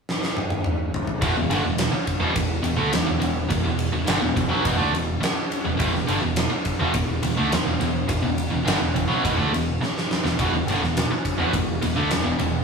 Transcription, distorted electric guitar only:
1.22 E2 B2
1.37 E2 B2
1.50 G2 D3
1.64 E2 B2
1.92 muted distorted electric guitar stroke
2.20 E2 B2
2.34 E2 B2
2.63 E2 B2
2.76 D3 A3
2.91 E2 B2
3.06 E2 B2
3.19 E2 B2
3.49 E2 B2
3.63 E2 B2
3.93 E2 B2
4.06 G2 D3
4.21 E2 B2
4.36 E2 B2
4.49 B2 F#3
4.63 E2 B2
4.78 D3 A3
4.92 E2 B2
5.21 muted distorted electric guitar stroke
5.65 E2 B2
5.77 E2 B2
5.93 E2 B2
6.07 G2 D3
6.21 E2 B2
6.50 muted distorted electric guitar stroke
6.80 E2 B2
6.94 E2 B2
7.23 E2 B2
7.37 D3 A3
7.52 E2 B2
7.65 E2 B2
7.80 E2 B2
8.08 E2 B2
8.22 E2 B2
8.51 E2 B2
8.65 G2 D3
8.79 E2 B2
8.94 E2 B2
9.08 B2 F#3
9.23 E2 B2
9.37 D3 A3
9.52 E2 B2
9.82 muted distorted electric guitar stroke
10.24 E2 B2
10.39 E2 B2
10.54 E2 B2
10.69 G2 D3
10.83 E2 B2
11.11 muted distorted electric guitar stroke
11.38 E2 B2
11.55 E2 B2
11.82 E2 B2
11.96 D3 A3
12.10 E2 B2
12.24 E2 B2
12.39 E2 B2

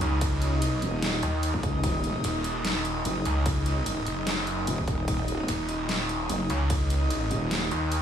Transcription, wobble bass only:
0.82 D#1
1.54 C#2
1.84 D#1
3.05 F#1
4.67 D#1
4.88 E1
5.08 D#1
6.29 F#1
7.31 D#1

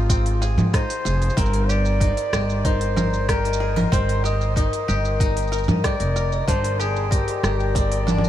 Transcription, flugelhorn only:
Already playing: F4
0.74 C5
1.38 A#4
1.69 D5
2.65 C5
3.29 A#4
3.93 C5
4.25 D#5
4.57 D#5
5.85 D5
6.48 C5
6.80 G#4
7.12 G4
7.76 D5

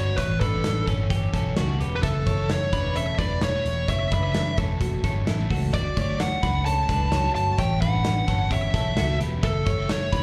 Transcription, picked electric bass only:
Already playing: G1
0.17 A1
0.41 A1
0.87 G1
1.33 B1
1.57 C#2
1.80 E1
2.03 F#1
2.27 F#1
2.73 E1
3.19 E1
3.66 E1
3.88 F#1
4.12 F#1
4.58 E1
5.04 G1
5.28 A1
5.50 C#2
5.73 D2
5.97 D2
6.43 C#2
6.89 C#2
7.35 G1
7.58 A1
7.82 A1
8.28 G1
8.74 B1
8.97 C#2
9.20 E1
9.43 F#1
9.67 F#1
10.13 E1

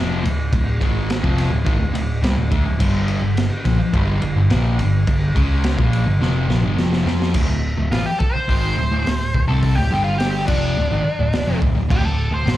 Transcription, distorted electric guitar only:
Already playing: F2 C3 F3
0.24 D2 A2
0.53 D2 A2
0.80 G#2 D#3 G#3
1.23 F2 C3 F3
1.51 D2 A2
1.64 G#2 D#3
1.79 D2 A2
1.94 D2 A2
2.22 C3 G3
2.37 D2 A2
2.51 D3 A3
2.65 D2 A2
2.79 G2 D3 G3
3.21 G2 D3
3.64 A#2 F3
3.79 muted distorted electric guitar stroke
3.93 G2 D3 G3
4.21 G2 D3
4.37 G2 D3
4.50 A#2 F3 A#3
4.80 G2 D3
5.07 G2 D3
5.35 C#3 G#3 C#4
5.77 A#2 F3 A#3
6.06 G2 D3
6.20 F2 C3 F3
6.49 A#2 F3
6.63 G2 D3
6.77 F2 C3 F3
7.05 F3 C4 F4
7.34 D2 A2
7.49 D2 A2
7.78 D2 A2
7.92 A2 E3
8.07 muted distorted electric guitar stroke
8.20 muted distorted electric guitar stroke
8.35 muted distorted electric guitar stroke
8.48 G#2 D#3 G#3
8.78 D2 A2
8.91 D2 A2
9.05 D2 A2
9.35 D2 A2
9.48 C3 G3 C4
9.77 D2 A2
9.91 G2 D3 G3
10.47 F2 C3 F3
10.77 D2 A2
10.90 G#2 D#3
11.05 muted distorted electric guitar stroke
11.19 D2 A2
11.34 D2 A2
11.47 F2 C3
11.62 D2 A2
11.75 D2 A2
11.89 D2 A2
12.03 D2 A2
12.31 D2 A2
12.46 A2 E3

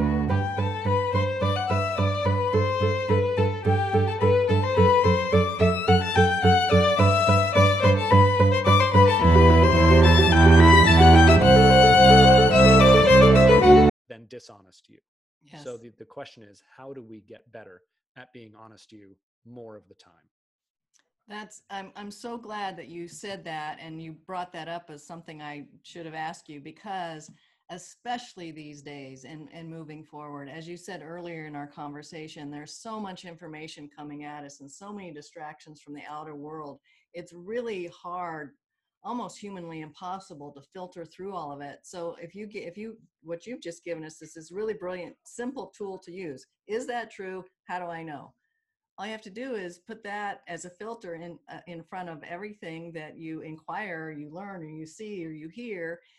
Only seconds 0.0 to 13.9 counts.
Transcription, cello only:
Already playing: D2
0.30 G2
0.58 G2
0.85 G2
1.13 G2
1.41 G2
1.70 G2
1.98 G2
2.25 G2
2.54 G2
2.81 G2
3.09 G2
3.38 G2
3.66 G2
3.94 G2
4.22 G2
4.50 G2
4.78 F#2
5.05 F#2
5.33 F#2
5.60 F#2
5.88 F#2
6.16 F#2
6.44 F#2
6.72 F#2
6.99 G2
7.28 G2
7.56 G2
7.84 G2
8.12 G2
8.39 G2
8.67 G2
8.94 G2
9.22 E2
9.77 E2
10.32 E2
10.87 E2
11.42 C2
11.98 C2
12.53 C2
13.08 C2
13.63 D2

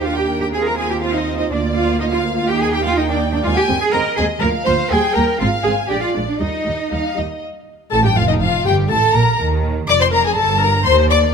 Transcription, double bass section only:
Already playing: D#2
1.52 D2
2.48 D#2
3.46 D#2
3.70 D#2
3.94 D#2
4.19 D#2
4.42 D2
4.67 D2
4.91 D#2
5.16 D#2
5.41 G#1
5.66 G#1
5.92 A#1
6.17 A#1
6.41 D#2
6.67 D#2
6.93 D#2
7.19 D#2
7.93 A1
8.16 F1
8.41 F1
8.66 G1
8.90 A1
9.15 A#1
9.40 D#2
9.89 F1
10.37 G1
10.87 D#2

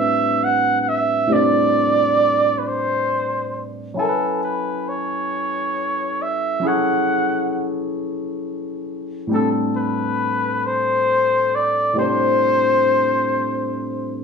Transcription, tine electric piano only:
Already playing: A2 G3 C4 D4 B4
1.27 A2 G3
1.31 C4 D4
1.36 D5
3.94 F#3 C#4 E4
3.99 A4 A#4 G#5
4.09 B4
6.60 F#3 C#4 E4
6.65 G#4 A4 C#5
9.27 A2 G3
9.31 C4 D4
9.36 A4
11.93 A2 G3
11.98 C4 D4 C5

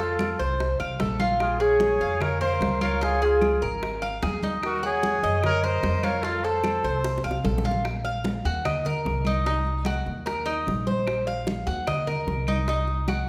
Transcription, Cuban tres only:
0.00 A4
0.39 C5
0.80 F5
1.00 A4
1.20 F4
1.60 G#4
2.01 F5
2.41 A#4
2.81 F4
3.01 F4
3.22 G#4
3.62 A#4
4.02 F5
4.23 G#4
4.43 D#4
4.83 F#4
5.24 D#5
5.64 A#4
6.04 F4
6.25 F4
6.44 A4
6.84 C5
7.24 F5
7.45 A4
7.65 F4
8.05 F5
8.45 F#4
8.65 D#5
8.86 A#4
9.27 D#4
9.46 D#4
9.86 F#4
10.26 A#4
10.46 D#4
10.87 C5
11.27 F5
11.67 F#4
11.87 D#5
12.07 A#4
12.48 D#4
12.69 D#4
13.08 F#4

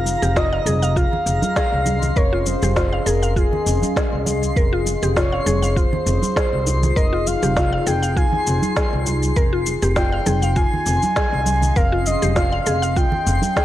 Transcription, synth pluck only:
0.22 G4
0.36 F4
0.53 F5
0.66 G#4
0.82 F5
0.96 F4
1.57 G#4
2.17 A#4
2.33 F4
2.63 G4
2.76 F4
2.93 F5
3.06 G#4
3.23 F5
3.36 F4
3.97 G#4
4.57 A#4
4.73 F4
5.03 G4
5.16 F4
5.32 F5
5.46 G#4
5.62 F5
5.76 F4
6.36 G#4
6.96 A#4
7.13 F4
7.43 G4
7.57 F4
7.73 F5
7.87 G#4
8.03 F5
8.17 F4
8.77 G#4
9.36 A#4
9.53 F4
9.82 G4
9.96 F4
10.12 F5
10.26 G#4
10.42 F5
10.56 F4
11.16 G#4
11.76 A#4
11.92 F4
12.22 G4
12.36 F4
12.53 F5
12.66 G#4
12.82 F5
12.96 F4
13.57 G#4

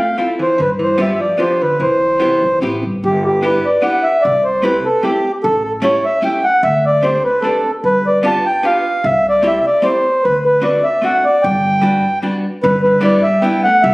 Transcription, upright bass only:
0.60 G2
1.80 C2
2.42 B1
2.61 A1
2.83 G1
3.04 G1
4.25 C2
5.44 A1
6.63 D2
7.84 G1
9.04 C2
10.25 D2
11.44 G1
12.64 G1
13.84 C2

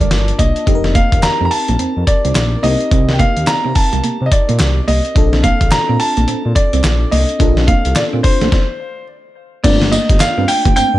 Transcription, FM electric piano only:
Already playing: A#3 D4 F4 A5
0.66 C4 D#4 G4 A4
0.75 A#4
2.63 C4 D#4 G4 A#4
5.15 C4 D4 F4 A4
7.39 C4 D4 F4 A4
9.64 A3 A#3 D4 F4

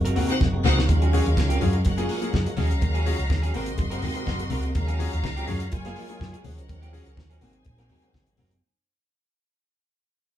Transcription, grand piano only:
0.16 A#3 C4 F#4
0.41 C4 F#4
0.54 G#2 D#3
0.65 A#3 C4 F#4
0.90 D#3 A#3
1.13 C#4 F4 F#4 G#4
1.26 F#4 G#4
1.61 C#4 F4 F#4 G#4
1.97 A#3 F4 G#4
2.09 F#3
2.22 A#3 F4 G#4
2.33 F4 G#4
2.46 F#3
2.57 F#4 G#4
2.82 D#3 A#3
3.06 C#4 F4 F#4 G#4
3.20 F#4 G#4
3.55 C4 F#4 A#4
3.91 C4 F#4 A#4
4.03 G#2 D#3
4.15 C4 F#4 A#4
4.27 F#4 A#4
4.40 G#2 D#3
4.51 F#4 A#4
4.76 D#3 A#3
4.99 C#4 F4 F#4 G#4
5.12 F#4 G#4
5.47 C#4 F4 F#4 G#4
5.85 A#3 F4 G#4
5.97 F#3
6.09 A#3 F4 G#4
6.20 F4 G#4
6.34 F#3
6.44 F#4 G#4
6.68 D#3 A#3
6.93 C#4 F4 F#4 G#4
7.06 F#4 G#4
7.41 A#3 C4 F#4
7.78 A#3 C4 F#4
7.90 G#2 D#3
8.02 A#3 C4 F#4
8.14 C4 F#4
8.27 G#2 D#3
8.38 C4 F#4

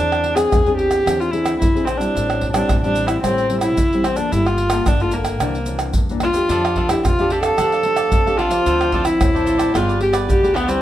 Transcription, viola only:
Already playing: D4
0.36 G#4
0.77 G4
1.20 F4
1.31 E4
1.59 E4
1.85 C4
1.98 D4
2.53 D4
2.82 D4
3.07 E4
3.23 C4
3.61 E4
4.05 C4
4.16 D4
4.32 E4
4.46 F4
4.88 D4
5.01 F4
5.13 A#3
6.23 F4
6.89 E4
7.06 F4
7.32 G4
7.43 A4
8.38 F4
9.05 E4
9.76 F4
10.02 G4
10.30 G4
10.56 B3
10.68 C4

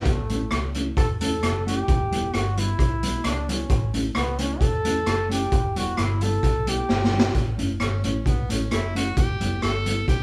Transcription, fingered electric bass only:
0.06 A1
0.52 C#2
0.97 E2
1.43 F#1
1.89 E1
2.34 G1
2.79 B1
3.25 C#2
3.70 A1
4.17 C#2
4.61 E2
5.07 F#1
5.52 E1
5.98 G1
6.44 B1
6.90 G1
7.35 A1
7.60 F#1
7.81 G1
8.05 A1
8.26 B1
8.51 A1
8.72 F#1
9.17 E1
9.42 F#1
9.63 G1
10.08 A1

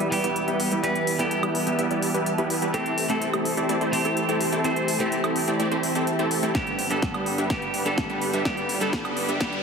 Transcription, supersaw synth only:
0.00 G3 B3 E4 G4 D5
0.24 G3 B3 E4 G4 B4
0.48 G3 B3 E4 G4 B4
0.72 G3 B3 E4 G4 B4
0.83 G3 B3 E4 G4 B4
1.19 G3 B3 E4 G4 A4
1.43 G3 B3 E4 G4 B4
1.67 G3 B3 E4 G4 E5
1.79 G3 B3 E4 G4 E5
1.91 G3 B3 E4 G4 D5
2.14 G3 B3 E4 G4 B4
2.38 G3 B3 E4 G4 B4
2.62 G3 B3 E4 G4 B4
2.74 A3 C4 E4 G4 A4
3.10 A3 C4 E4 G4 A4
3.33 A3 C4 E4 G4 A4
3.57 A3 C4 E4 G4 D5
3.69 A3 C4 E4 G4 D5
3.81 A3 C4 E4 G4 C5
4.05 A3 C4 E4 G4 A4
4.29 A3 C4 E4 G4 A4
4.52 A3 C4 E4 G4 A4
4.64 A3 C4 E4 G4 A4
5.00 A3 C4 E4 G4 A4
5.24 A3 C4 E4 G4 A4
5.48 A3 C4 E4 G4 D5
5.60 A3 C4 E4 G4 D5
5.71 A3 C4 E4 G4 C5
5.95 A3 C4 E4 G4 A4
6.19 A3 C4 E4 G4 A4
6.43 A3 C4 E4 G4 A4
6.91 G3 B3 D4 G4 A4
7.14 G3 B3 D4 G4 B4
7.38 G3 B3 D4 G4 E5
7.50 G3 B3 D4 G4 B4
7.86 G3 B3 D4 G4 A4
8.10 G3 B3 D4 G4 B4
8.33 G3 B3 D4 G4 E5
8.45 G3 B3 D4 G4
8.81 G3 B3 D4 G4 A4
9.05 G3 B3 D4 G4 B4
9.29 G3 B3 D4 G4 E5
9.41 G3 B3 D4 G4 B4

